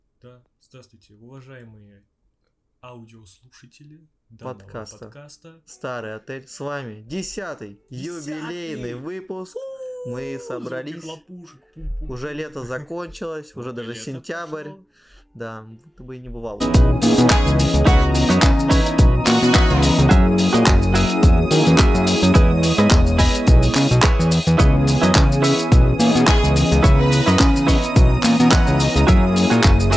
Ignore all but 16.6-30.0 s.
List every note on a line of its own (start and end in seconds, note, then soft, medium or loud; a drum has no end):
16.60 16.99 E3 medium
16.60 16.99 B3 medium
16.60 16.99 C#4 medium
16.60 16.89 D#4 medium
16.60 16.90 E4 medium
16.60 17.00 G#4 medium
16.60 16.90 B4 medium
16.60 16.90 D#5 loud
16.60 24.58 D#6 medium
16.60 closed hi-hat medium
16.60 impact medium
16.60 shaker medium
16.74 16.96 B1 loud
16.74 kick loud
16.74 closed hi-hat medium
16.74 shaker medium
17.02 17.14 A#2 medium
17.02 17.27 E3 loud
17.02 17.27 B3 loud
17.02 17.27 C#4 loud
17.02 17.28 D#4 loud
17.02 17.28 G#4 loud
17.02 open hi-hat loud
17.02 shaker medium
17.18 17.27 B2 loud
17.18 closed hi-hat medium
17.18 shaker medium
17.29 17.83 E3 medium
17.29 17.84 B3 medium
17.29 17.84 C#4 medium
17.29 17.58 D#4 medium
17.29 17.58 E4 medium
17.29 17.47 G#4 medium
17.29 17.84 G#4 loud
17.29 17.58 B4 medium
17.29 17.58 C#5 medium
17.29 17.84 D#5 medium
17.29 kick loud
17.29 clap loud
17.29 closed hi-hat medium
17.29 shaker medium
17.46 17.66 C#2 medium
17.46 shaker medium
17.59 open hi-hat loud
17.59 shaker medium
17.74 17.83 C#2 medium
17.74 closed hi-hat medium
17.74 shaker soft
17.85 18.24 C#2 loud
17.85 19.38 E3 medium
17.85 19.38 B3 medium
17.85 19.38 C#4 medium
17.85 18.02 D#4 loud
17.85 18.02 E4 loud
17.85 18.03 F#4 medium
17.85 18.02 B4 loud
17.85 18.02 C#5 loud
17.85 19.39 D#5 medium
17.85 19.39 A#5 medium
17.85 kick loud
17.85 closed hi-hat medium
17.85 shaker medium
18.14 muted clean electric guitar stroke soft
18.14 open hi-hat loud
18.14 shaker medium
18.29 18.39 F#2 loud
18.29 18.50 D#4 medium
18.29 18.50 E4 medium
18.29 18.50 B4 medium
18.29 18.50 C#5 loud
18.29 closed hi-hat medium
18.29 shaker soft
18.42 18.80 C#3 medium
18.42 kick loud
18.42 clap loud
18.42 closed hi-hat medium
18.42 shaker medium
18.60 shaker soft
18.69 19.14 D#4 medium
18.69 19.14 E4 medium
18.69 19.14 B4 medium
18.69 19.14 C#5 medium
18.69 kick medium
18.69 open hi-hat loud
18.69 shaker medium
18.86 closed hi-hat medium
18.86 shaker soft
18.98 19.21 B1 medium
18.98 kick loud
18.98 closed hi-hat medium
18.98 shaker medium
19.26 19.39 A#2 medium
19.26 20.06 F#4 loud
19.26 clap medium
19.26 open hi-hat loud
19.26 shaker medium
19.41 19.52 B2 loud
19.41 20.07 E3 loud
19.41 20.07 B3 medium
19.41 20.08 C#4 medium
19.41 20.08 D#5 medium
19.41 20.08 A#5 loud
19.41 closed hi-hat medium
19.41 shaker medium
19.53 19.82 D#4 medium
19.53 19.83 E4 medium
19.53 19.83 B4 medium
19.53 19.83 D#5 medium
19.53 kick loud
19.53 clap loud
19.53 closed hi-hat medium
19.53 shaker medium
19.70 19.91 C#2 loud
19.70 shaker soft
19.82 open hi-hat loud
19.82 shaker loud
19.98 20.08 C#2 loud
19.98 closed hi-hat medium
19.98 shaker soft
20.09 20.48 F#2 loud
20.09 21.48 F#3 medium
20.09 21.48 A#3 medium
20.09 21.48 C#4 medium
20.09 21.48 E4 medium
20.09 20.25 F#4 loud
20.09 20.26 G#4 loud
20.09 21.49 G#4 medium
20.09 20.26 A#4 loud
20.09 20.26 E5 loud
20.09 kick loud
20.09 closed hi-hat medium
20.09 shaker medium
20.37 muted clean electric guitar stroke soft
20.37 open hi-hat loud
20.37 shaker medium
20.53 20.64 A#2 loud
20.53 20.74 F#4 medium
20.53 20.74 G#4 medium
20.53 20.74 A#4 medium
20.53 20.75 D#5 loud
20.53 closed hi-hat medium
20.53 shaker medium
20.66 21.04 F#1 medium
20.66 kick loud
20.66 clap loud
20.66 closed hi-hat medium
20.66 shaker medium
20.82 shaker soft
20.94 21.38 F#4 medium
20.94 21.38 G#4 medium
20.94 21.39 A#4 medium
20.94 21.39 E5 loud
20.94 open hi-hat loud
20.94 shaker medium
21.10 closed hi-hat medium
21.10 shaker medium
21.23 21.45 E2 medium
21.23 kick loud
21.23 closed hi-hat medium
21.23 shaker medium
21.50 21.63 D#3 loud
21.50 21.76 F#3 loud
21.50 21.76 A#3 loud
21.50 21.76 C#4 loud
21.50 21.76 E4 loud
21.50 21.76 G#4 loud
21.50 open hi-hat loud
21.50 shaker medium
21.66 21.76 E2 loud
21.66 closed hi-hat medium
21.66 shaker soft
21.78 22.32 F#3 medium
21.78 22.32 A#3 medium
21.78 22.32 C#4 medium
21.78 22.32 E4 medium
21.78 22.06 F#4 medium
21.78 22.07 G#4 medium
21.78 22.33 G#4 loud
21.78 22.07 A#4 medium
21.78 22.07 E5 loud
21.78 kick loud
21.78 clap loud
21.78 closed hi-hat medium
21.78 shaker medium
21.95 22.15 F#2 medium
21.95 shaker soft
22.07 open hi-hat loud
22.07 shaker medium
22.22 22.32 F#2 loud
22.22 closed hi-hat medium
22.22 shaker soft
22.34 22.73 E2 medium
22.34 23.87 G#3 medium
22.34 23.87 B3 medium
22.34 22.50 E4 loud
22.34 23.88 E4 medium
22.34 22.50 G#4 loud
22.34 22.51 B4 loud
22.34 23.88 C#5 medium
22.34 23.87 D#5 medium
22.34 22.51 D#5 loud
22.34 kick loud
22.34 closed hi-hat medium
22.34 shaker medium
22.62 muted clean electric guitar stroke soft
22.62 open hi-hat loud
22.62 shaker medium
22.78 22.88 G#2 loud
22.78 22.99 E4 medium
22.78 22.99 G#4 medium
22.78 22.99 B4 medium
22.78 22.99 D#5 medium
22.78 closed hi-hat medium
22.78 shaker medium
22.91 23.29 E1 medium
22.91 kick loud
22.91 clap loud
22.91 closed hi-hat medium
22.91 shaker medium
23.07 shaker soft
23.18 23.62 E4 medium
23.18 23.63 G#4 medium
23.18 23.63 B4 medium
23.18 23.63 D#5 medium
23.18 kick medium
23.18 open hi-hat loud
23.18 shaker medium
23.35 closed hi-hat medium
23.35 shaker medium
23.47 23.69 B1 loud
23.47 kick loud
23.47 closed hi-hat medium
23.47 shaker medium
23.63 open hi-hat medium
23.63 shaker soft
23.75 23.87 C#3 medium
23.75 clap medium
23.75 open hi-hat loud
23.75 shaker medium
23.91 24.00 B1 loud
23.91 closed hi-hat medium
23.91 shaker medium
24.02 24.31 E4 medium
24.02 24.31 G#4 medium
24.02 24.31 B4 medium
24.02 24.32 C#5 loud
24.02 kick loud
24.02 clap loud
24.02 closed hi-hat medium
24.02 shaker medium
24.19 24.40 E2 loud
24.19 shaker medium
24.32 open hi-hat loud
24.32 shaker medium
24.47 24.56 E2 loud
24.47 closed hi-hat medium
24.47 shaker medium
24.58 24.97 C#2 loud
24.58 25.96 E3 medium
24.58 25.96 B3 medium
24.58 25.96 C#4 medium
24.58 24.74 E4 loud
24.58 25.97 G#4 medium
24.58 24.75 B4 loud
24.58 24.75 C#5 loud
24.58 24.75 D#5 loud
24.58 29.97 D#6 medium
24.58 kick loud
24.58 closed hi-hat medium
24.58 shaker medium
24.86 muted clean electric guitar stroke soft
24.86 open hi-hat loud
24.86 shaker medium
25.02 25.12 F#2 loud
25.02 25.23 E4 loud
25.02 25.23 B4 medium
25.02 25.23 C#5 medium
25.02 25.23 D#5 loud
25.02 closed hi-hat medium
25.02 shaker medium
25.15 25.53 C#3 medium
25.15 kick loud
25.15 clap loud
25.15 closed hi-hat medium
25.15 shaker medium
25.32 shaker soft
25.42 25.86 E4 medium
25.42 25.87 B4 medium
25.42 25.87 C#5 medium
25.42 25.87 E5 loud
25.42 open hi-hat loud
25.42 shaker medium
25.59 closed hi-hat medium
25.59 shaker medium
25.72 25.94 B1 loud
25.72 kick loud
25.72 closed hi-hat medium
25.72 shaker medium
25.99 26.11 A#2 loud
25.99 26.24 E3 loud
25.99 26.24 B3 medium
25.99 26.25 C#4 loud
25.99 26.25 D#4 medium
25.99 26.25 G#4 loud
25.99 open hi-hat loud
25.99 shaker loud
26.15 26.25 B2 loud
26.15 closed hi-hat medium
26.15 shaker medium
26.26 26.80 E3 medium
26.26 26.81 B3 medium
26.26 26.81 C#4 medium
26.26 26.55 E4 medium
26.26 26.44 G#4 loud
26.26 26.81 G#4 medium
26.26 26.55 B4 medium
26.26 26.56 C#5 medium
26.26 26.81 D#5 medium
26.26 26.56 D#5 loud
26.26 kick loud
26.26 clap loud
26.26 closed hi-hat medium
26.26 shaker medium
26.43 26.64 C#2 loud
26.43 shaker medium
26.56 open hi-hat loud
26.56 shaker medium
26.72 26.81 C#2 loud
26.72 closed hi-hat medium
26.72 shaker soft
26.83 27.21 C#2 medium
26.83 28.35 E3 medium
26.83 28.36 B3 medium
26.83 28.36 C#4 medium
26.83 26.99 E4 loud
26.83 26.99 B4 loud
26.83 26.99 C#5 loud
26.83 26.99 E5 loud
26.83 28.36 A#5 medium
26.83 kick loud
26.83 closed hi-hat medium
26.83 shaker medium
26.99 27.55 B4 loud
27.11 muted clean electric guitar stroke soft
27.11 open hi-hat loud
27.11 shaker medium
27.26 27.37 F#2 loud
27.26 27.47 E4 medium
27.26 27.47 B4 medium
27.26 27.48 C#5 medium
27.26 27.48 D#5 loud
27.26 closed hi-hat medium
27.26 shaker soft
27.39 27.77 C#3 medium
27.39 kick loud
27.39 clap loud
27.39 closed hi-hat medium
27.39 shaker medium
27.56 shaker medium
27.67 28.11 E4 medium
27.67 28.11 B4 medium
27.67 28.11 C#5 medium
27.67 28.12 D#5 loud
27.67 kick medium
27.67 open hi-hat loud
27.67 shaker medium
27.83 closed hi-hat medium
27.83 shaker medium
27.96 28.18 B1 medium
27.96 kick loud
27.96 closed hi-hat medium
27.96 shaker medium
28.23 28.36 A#2 medium
28.23 clap medium
28.23 open hi-hat loud
28.23 shaker loud
28.39 28.49 B2 loud
28.39 29.05 E3 medium
28.39 29.05 B3 medium
28.39 29.05 C#4 medium
28.39 29.06 D#5 medium
28.39 29.06 A#5 loud
28.39 closed hi-hat medium
28.39 shaker medium
28.51 28.79 E4 medium
28.51 28.80 B4 medium
28.51 28.80 C#5 medium
28.51 28.80 F#5 loud
28.51 kick loud
28.51 clap loud
28.51 closed hi-hat medium
28.51 shaker medium
28.67 28.88 C#2 loud
28.67 shaker medium
28.80 open hi-hat loud
28.80 shaker medium
28.96 29.05 C#2 loud
28.96 closed hi-hat medium
28.96 shaker soft
29.07 29.46 F#2 loud
29.07 29.97 F#3 medium
29.07 29.97 A#3 medium
29.07 29.97 C#4 medium
29.07 29.97 E4 medium
29.07 29.23 F#4 loud
29.07 29.23 G#4 loud
29.07 29.97 G#4 medium
29.07 29.24 A#4 loud
29.07 29.24 E5 loud
29.07 kick loud
29.07 closed hi-hat medium
29.07 shaker medium
29.35 muted clean electric guitar stroke soft
29.35 open hi-hat loud
29.35 shaker medium
29.50 29.61 A#2 loud
29.50 29.71 F#4 medium
29.50 29.71 G#4 medium
29.50 29.72 A#4 medium
29.50 29.72 C#5 loud
29.50 closed hi-hat medium
29.50 shaker medium
29.64 29.97 F#1 medium
29.64 kick loud
29.64 clap loud
29.64 closed hi-hat medium
29.64 shaker medium
29.80 shaker soft
29.91 29.97 F#4 medium
29.91 29.97 G#4 medium
29.91 29.97 A#4 medium
29.91 29.97 E5 loud
29.91 open hi-hat loud
29.91 shaker loud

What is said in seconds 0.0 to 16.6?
Да, здравствуйте, уважаемые аудиослушатели Подкаста. подкаста. Старый отель с вами. Десятый юбилейный Десятый! выпуск. Мы собрались. Пум-пум. Уже лето закончилось, уже даже сентябрь. пошло. Да, будто бы и не бывало.